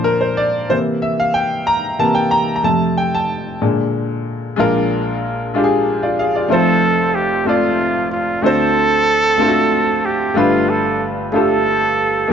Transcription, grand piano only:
Already playing: A#2 D3 F3 A#4 C5 D5
0.04 A#4
0.21 C5
0.37 D5
0.69 C3 E3 A#3 C5
1.02 E5
1.20 F5
1.34 G5
1.67 A#5
1.99 C3 E3 A#3 A5
2.15 G5
2.31 A#5
2.56 A#5
2.63 F2 C3 A3 A5
2.98 G5
3.15 A5
3.62 A#2 D3 G#3
4.56 A#1 A#2 G#3 D4 F4 A#4
5.54 G#3 D4 F4 G4
5.64 G#4
6.03 F4 D5
6.19 G#4 F5
6.35 F4 D5
6.48 F1 F2 A3 C4 E4 F4 C5
7.45 A3 C4 F4 D5 E5
8.42 D2 D3 A3 C4 D4 F#4 C5
9.38 A3 C4 D4 F4
9.42 A4
9.48 F#4
10.34 G1 G2 A3 D4 F4 G4 B4
11.32 A3 D4 F4 G4 A4
12.28 A#3

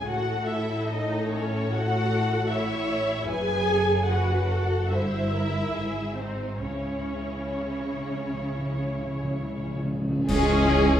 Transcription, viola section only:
0.07 F#4
0.48 E4
0.87 D#4
1.31 C#4
1.73 F#4
2.52 E4
3.30 G#4
4.10 F#4
4.92 E4
6.17 C4
6.62 C#4
10.30 C#4

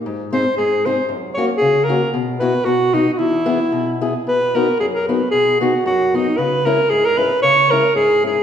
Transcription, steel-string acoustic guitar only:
0.06 G#2
0.33 C4 D#4 G#4
0.58 G#2
0.86 C4 D#4 G#4
1.09 F#2
1.37 A#3 C#4 F#4
1.62 C#3
1.89 A#3 C#4 F#4
2.14 B2
2.41 B3 E4 F#4
2.66 B2
2.94 B3 D#4 F#4
3.19 E2
3.46 B3 E4 G#4
3.72 B2
4.01 B3 E4 G#4
4.27 B2
4.55 B3 D#4 F#4
4.81 F#2
5.09 B3 D#4 F#4
5.33 B2
5.61 B3 D#4 F#4
5.86 F#2
6.14 B3 D#4 F#4
6.38 C#3
6.66 G#3 C#4 E4
6.91 G#2
7.17 G#3 C#4 E4
7.43 C#3
7.71 G#3 C#4 E4
7.95 G#2
8.23 G#3 C#4 E4

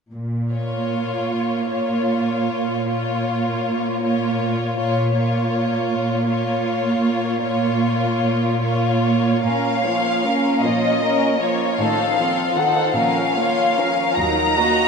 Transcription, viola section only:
0.54 A#3
1.71 A#3
2.88 A#3
4.04 A#3
4.79 A#3
5.16 A#3
6.29 A#3
7.43 A#3
8.63 A#3
9.44 A#3 C#4
9.83 F3 A#3
10.24 A#3 C#4
10.63 F3 A#3
11.03 A#3 C#4
11.42 F3 A#3
11.80 D#3 D#4
12.19 F3 C4
12.57 D#3 D#4
12.97 F3 C#4
13.36 A#3
13.77 F3 C#4
14.18 F#3 D#4
14.56 A#3 F#4

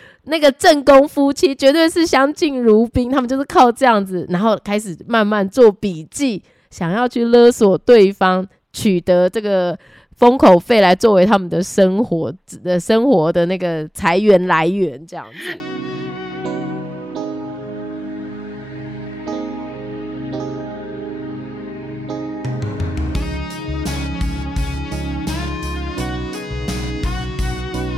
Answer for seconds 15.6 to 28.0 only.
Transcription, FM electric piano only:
Already playing: F#3 B3 C#4 D#4 B4
16.44 F#3 B3 C#4 D#4 B4
17.15 C4 D#4 G#4
19.26 A#3 D#4 G#4
19.33 C4
20.32 C4 D#4 G4
20.40 G#4
22.09 C4 D#4 G#4
23.14 F3 G#3 C#4 D#4 G#4
24.91 F3 G#3 C#4 D#4 G#4
25.97 F#3 B3 C#4 D#4 B4
27.73 F#3 B3 C#4 D#4 B4

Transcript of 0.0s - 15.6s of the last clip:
那个正宫夫妻绝对是相敬如宾，他们就是靠这样子，然后开始慢慢做笔记，想要去勒索对方，取得这个封口费来作为他们的生活的生活的那个财源来源，这样子。